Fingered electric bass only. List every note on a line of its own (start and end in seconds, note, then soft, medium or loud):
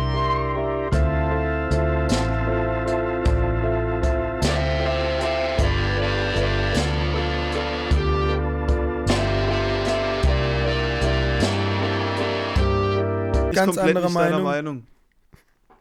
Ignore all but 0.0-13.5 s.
0.00 0.88 C2 medium
0.92 1.66 D2 medium
1.71 2.06 D2 medium
2.10 3.22 A1 medium
3.26 4.38 A1 medium
4.42 5.54 D2 medium
5.59 6.32 G1 medium
6.36 6.71 G1 medium
6.75 7.88 D2 medium
7.91 9.04 D2 medium
9.06 10.20 G1 medium
10.24 10.98 C2 medium
11.01 11.37 C2 medium
11.40 12.53 G2 medium
12.56 13.52 G2 medium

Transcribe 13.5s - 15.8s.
ich ganz komplett anderer nicht deiner Meinung.